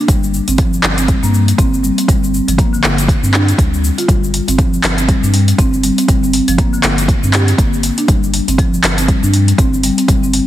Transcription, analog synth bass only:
0.08 G1
0.48 G1
0.83 G1
1.23 G2
1.58 G1
2.08 G1
2.48 G1
2.83 G1
3.23 G2
3.58 D2
4.08 G1
4.48 G1
4.83 G1
5.23 G2
5.58 G1
6.08 G1
6.48 G1
6.83 G1
7.23 G2
7.58 G1
8.08 G1
8.48 G1
8.83 G1
9.23 G2
9.58 G1
10.08 G1

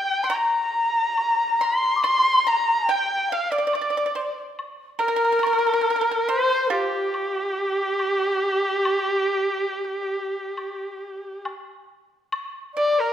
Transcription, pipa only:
0.24 C6
0.30 A#5
1.61 C6
2.04 C6
2.47 A#5
2.89 G5
3.32 F5
3.52 D5
3.58 D5
3.67 D5
3.75 D5
3.81 D5
3.90 D5
3.97 D5
4.06 D5
4.15 C5
4.99 A#4
5.08 A#4
5.16 A#4
5.25 A#4
5.32 A#4
5.39 A#4
5.47 A#4
5.53 A#4
5.59 A#4
5.67 A#4
5.74 A#4
5.81 A#4
5.90 A#4
5.96 A#4
6.01 A#4
6.11 A#4
6.29 C5
6.70 F4
7.55 F#4
8.08 G4
12.77 D5

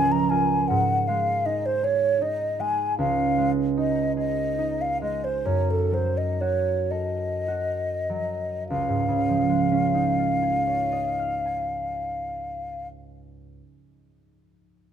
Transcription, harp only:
Already playing: C#2 F3 F4 A#4
0.31 F4 A#4
0.70 G#2
1.08 G#3
1.46 D#4
1.83 G#4
2.22 D#4
2.59 G#3
2.99 C#2
3.38 G#3
3.77 D#4
4.17 G#4
4.59 D#4
5.02 G#3
5.45 F#2
5.92 F#3
6.41 F#4
6.92 A4
7.48 F#4
8.10 F#3
8.70 C#2
8.89 G#2
9.08 C#3
9.29 F3
9.49 G#3
9.72 C#4
9.94 D#4
10.18 F4
10.42 G#4
10.67 C#5
10.92 D#5
11.19 F5
11.46 G#5

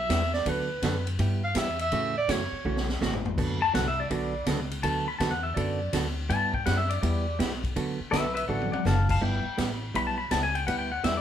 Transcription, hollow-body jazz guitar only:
0.10 G3 B3 E4 G4
0.46 D3 F#3 B3 F#4 A4
0.84 D3 F#3 B3 F#4 A4
1.19 G3 B3 E4 G4
1.56 G3 B3 E4 G4
1.92 C#3 E3 A3 C#4 F#4
2.29 C#3 E3 A3 C#4 F#4
2.65 C#3 E3 A3 C#4 F#4
3.01 C#3 E3 A3 C#4 F#4
3.38 D3 F#3 B3 F#4 A4
3.74 D3 F#3 B3 F#4 A4
4.11 D3 F#3 B3 F#4 A4
4.46 D3 F#3 B3 F#4 A4
4.84 D3 F#3 B3 F#4 A4
5.20 D3 F#3 B3 F#4 A4
5.56 D3 F#3 B3 F#4 A4
5.93 D3 F#3 B3 F#4 A4
6.29 G3 B3 E4 G4
6.66 G3 B3 E4 G4
7.03 G3 B3 E4 G4
7.39 G3 B3 E4 G4
7.76 D3 F#3 B3 F#4 A4
8.13 D3 F#3 B3 F#4 A4
8.49 D3 F#3 B3 F#4 A4
8.86 D3 F#3 B3 F#4 A4
9.21 G3 B3 E4 G4
9.58 G3 B3 E4 G4
9.94 G3 B3 E4 G4
10.31 G3 B3 E4 G4
10.68 G3 B3 E4 G4
11.04 G3 B3 E4 G4

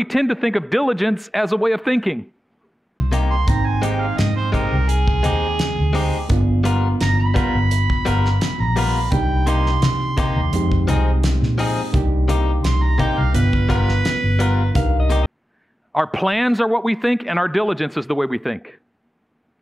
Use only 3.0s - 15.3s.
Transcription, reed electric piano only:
Already playing: A#3 D4 D#4 G4
3.47 A#3 C4 D#4 G5
6.29 A#3 B3 D4 F4
9.11 A#3 D4 D#4 G4
10.53 G#3 C4 D#4 G4
11.93 A#3 D4 D#4 G4
13.33 B3 D4 F4 B4
14.74 D4 D#4 G4 A#4

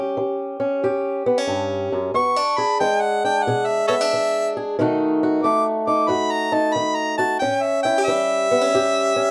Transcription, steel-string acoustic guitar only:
Already playing: A2 G3 C#4 G4
0.17 E3
0.60 C#4
0.83 E2 G4
1.26 B3
1.38 C#4
1.47 G2
1.92 F#2
2.14 E2 B3
2.36 D4
2.58 G#4
2.81 E3 G#3
3.24 D4
3.47 B2 G#4
3.89 B3
4.01 D4
4.13 E3
4.57 G#4
4.79 B2 D#3 A3 D#4 F#4
5.23 F#4
5.44 D#3 A3
5.87 D#4
6.08 F#2 F#4
6.52 D#4
6.76 D#3
7.19 F#4
7.42 A2 C#4
7.85 E4
7.98 G4
8.08 E3 G3
8.51 B3
8.61 C#4
8.74 E2 G4
9.16 C#4

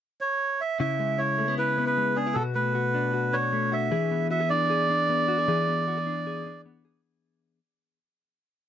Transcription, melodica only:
0.21 C#5
0.61 E5
0.80 E5
1.18 C#5
1.58 B4
1.86 B4
2.16 G#4
2.34 A4
2.55 B4
3.33 C#5
3.73 E5
4.31 E5
4.49 D5

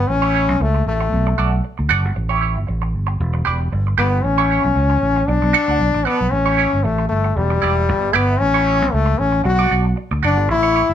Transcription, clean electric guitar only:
0.07 muted clean electric guitar stroke
0.22 E4 G4 C#5
0.34 E4 G4 C#5
0.48 muted clean electric guitar stroke
0.60 muted clean electric guitar stroke
0.75 muted clean electric guitar stroke
1.01 muted clean electric guitar stroke
1.27 muted clean electric guitar stroke
1.38 F#4 A4 D5
1.52 muted clean electric guitar stroke
1.63 muted clean electric guitar stroke
1.78 muted clean electric guitar stroke
1.89 F#4 A4 D5
2.04 muted clean electric guitar stroke
2.15 muted clean electric guitar stroke
2.29 E4 G4 C#5
2.41 E4 G4 C#5
2.56 muted clean electric guitar stroke
2.67 muted clean electric guitar stroke
2.82 muted clean electric guitar stroke
3.07 muted clean electric guitar stroke
3.34 muted clean electric guitar stroke
3.45 G4 B4 D5
3.61 muted clean electric guitar stroke
3.72 muted clean electric guitar stroke
3.87 muted clean electric guitar stroke
3.98 G4 B4 D5
4.13 muted clean electric guitar stroke
4.24 muted clean electric guitar stroke
4.38 E4 G4 C#5
4.50 E4 G4 C#5
4.64 muted clean electric guitar stroke
4.75 muted clean electric guitar stroke
4.90 muted clean electric guitar stroke
5.16 muted clean electric guitar stroke
5.28 muted clean electric guitar stroke
5.42 muted clean electric guitar stroke
5.53 F#4 A4 D5
5.69 F#4 A4 D5
5.79 muted clean electric guitar stroke
5.94 muted clean electric guitar stroke
6.05 F#4 A4 D5
6.20 muted clean electric guitar stroke
6.31 muted clean electric guitar stroke
6.46 E4 G4 C#5
6.57 E4 G4 C#5
6.72 muted clean electric guitar stroke
6.84 muted clean electric guitar stroke
6.98 muted clean electric guitar stroke
7.24 muted clean electric guitar stroke
7.50 muted clean electric guitar stroke
7.62 E4 G4 D5
7.77 muted clean electric guitar stroke
7.88 muted clean electric guitar stroke
8.02 muted clean electric guitar stroke
8.13 E4 G4 D5
8.29 muted clean electric guitar stroke
8.40 muted clean electric guitar stroke
8.54 E4 G4 C#5
8.66 E4 G4 C#5
8.80 muted clean electric guitar stroke
8.91 muted clean electric guitar stroke
9.06 muted clean electric guitar stroke
9.32 muted clean electric guitar stroke
9.44 muted clean electric guitar stroke
9.59 F#4 A4 D5
9.70 F#4 A4 D5
9.85 muted clean electric guitar stroke
9.96 muted clean electric guitar stroke
10.11 muted clean electric guitar stroke
10.23 F#4 A4 D5
10.38 muted clean electric guitar stroke
10.49 muted clean electric guitar stroke
10.63 E4 G4 C#5
10.74 E4 G4 C#5
10.89 muted clean electric guitar stroke

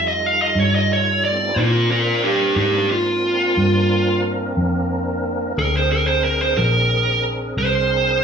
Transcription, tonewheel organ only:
Already playing: G3 D#4 F4 A4
1.26 G3 A3
1.31 B3 C4
1.37 D4 E4
1.43 F4 G4
1.48 A4 B4
1.53 A#3 C4 D4 A#4 C5
5.56 C4 D4 G#4 A#4

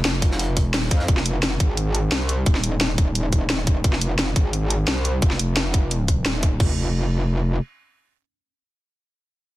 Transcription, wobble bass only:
0.05 F1
0.65 E1
0.91 F2
1.08 F1
1.60 G#1
2.12 C2
2.46 D#1
3.84 F1
4.36 G#1
4.88 C2
5.22 F1
5.39 F1
6.26 D#1
6.60 F1

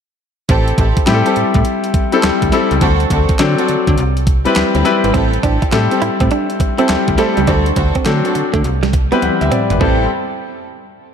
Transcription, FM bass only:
0.49 A1
0.78 A1
1.08 A2
1.37 A2
1.55 A2
2.24 D2
2.42 D2
2.72 C#2
2.82 D2
3.11 D2
3.40 D3
3.69 D3
3.88 D3
3.98 C2
4.57 D2
4.75 D2
5.04 G#1
5.15 A1
5.44 A1
5.73 A2
6.02 A2
6.21 A2
6.90 D2
7.08 D2
7.38 C#2
7.48 D2
7.77 D2
8.07 D3
8.36 D3
8.54 D3
8.65 C2
9.23 D2
9.42 D2
9.71 G#1
9.81 A1

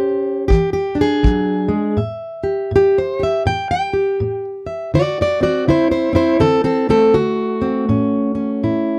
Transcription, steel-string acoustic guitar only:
Already playing: A2 C#4 G4 C5
0.48 E3 G4
0.73 G4
0.95 D4
1.01 G#4
1.23 F#3
1.68 G#3
1.97 A2 E5
2.44 G4
2.71 A2
2.76 G4
2.98 C5
3.20 G4 E5
3.46 A2 G5
3.71 G5
3.93 G4
4.20 A2
4.67 E5
4.94 D3 F#4 D5
5.21 F#4 D5
5.41 C4 F#4 D5
5.68 D3 E4 C5
5.91 E4 C5
6.13 C4 E4 C5
6.40 D3 C4 A4
6.64 C4 A4
6.89 A3 C4 A4
7.14 D3 F#4
7.62 C4
7.89 A2 C#4
8.35 C#4
8.63 A2 E4

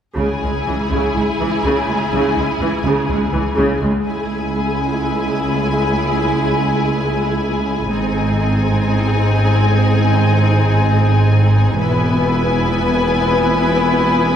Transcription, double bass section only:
0.17 C#2
0.43 C#2
0.67 C#2
0.91 C#2
1.15 C#2
1.40 C#2
1.64 C#2
1.88 C#2
2.12 C#2
2.37 C#2
2.60 C#2
2.84 C#2
3.08 C#2
3.33 C#2
3.57 C#2
3.81 C#2
4.05 C#2
7.92 G#1
11.79 E1

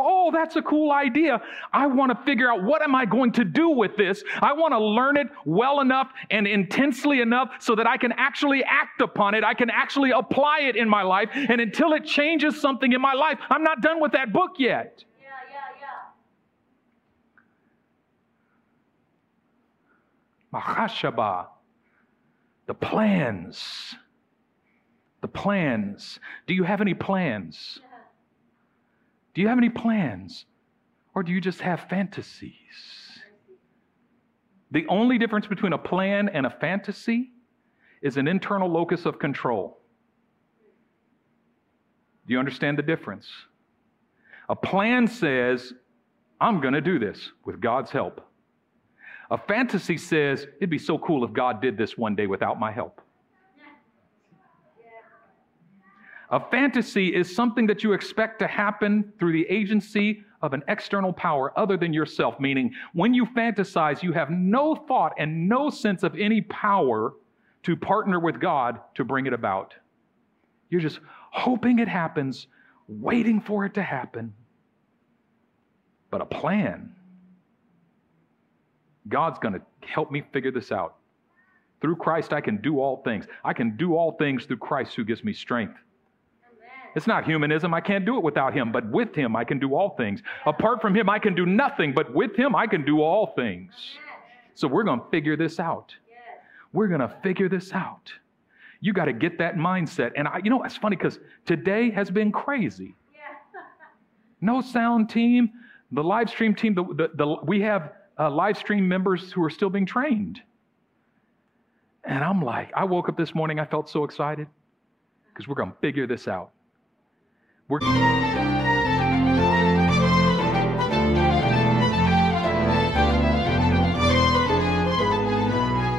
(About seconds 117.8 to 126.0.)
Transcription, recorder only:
117.85 C6
117.99 A#5
118.23 A5
118.36 G5
118.62 A#5
118.87 A5
119.01 G5
119.14 F5
119.26 G5
119.37 A5
119.51 A#5
119.64 A5
119.76 G5
119.88 D6
120.03 C6
120.28 B5
120.40 A5
120.54 G5
120.78 B5
120.92 A5
121.17 G5
121.29 F5
121.42 G5
121.54 A5
121.81 B5
121.94 A5
122.06 G5
122.31 F5
122.43 E5
122.69 A5
122.95 G5
123.09 F5
123.21 E5
123.33 F5
123.47 G5
123.58 A5
123.71 G5
123.83 F5
123.98 D6
124.11 C6
124.36 B5
124.49 A5
124.64 G#5
124.89 C6
125.02 B5
125.15 A5
125.29 G#5
125.40 A5
125.54 B5
125.81 G#5

